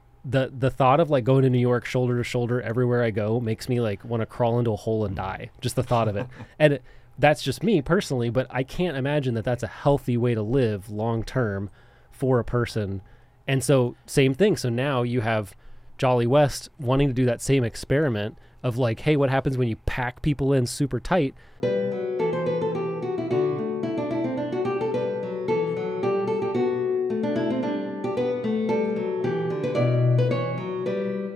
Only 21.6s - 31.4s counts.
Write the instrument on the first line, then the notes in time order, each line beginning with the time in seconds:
nylon-string guitar
21.63 G3 B4
21.92 F#3
22.19 E3 A4
22.33 C5
22.46 B4
22.61 A4
22.75 G4
23.02 F#4
23.18 E4
23.31 D3 F#4
23.58 A3
23.83 E4
23.98 D4
24.11 E4
24.24 C4
24.37 D4
24.52 F#4
24.65 G4
24.81 A4
24.94 G3 B4
25.23 F#3
25.48 E3 A4
25.77 F#3
26.03 G3 G4
26.27 A4
26.42 G4
26.54 B3 F#4
27.10 A3
27.23 D4
27.36 E4
27.50 C4
27.62 G3 D4
28.04 G4
28.17 B3 B4
28.44 A3
28.69 G3 A4
28.96 F#3
29.24 E3 G4
29.50 D3
29.64 B4
29.75 B2 E4 D5
30.18 B4
30.31 E3 C#5
30.58 F#3
30.86 G3 B4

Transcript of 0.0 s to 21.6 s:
the the thought of like going to New York shoulder to shoulder everywhere I go makes me like want to crawl into a hole and die. Just the thought of it. And it, that's just me personally, but I can't imagine that that's a healthy way to live long term for a person. And so same thing. So now you have Jolly West wanting to do that same experiment of like, hey, what happens when you pack people in super tight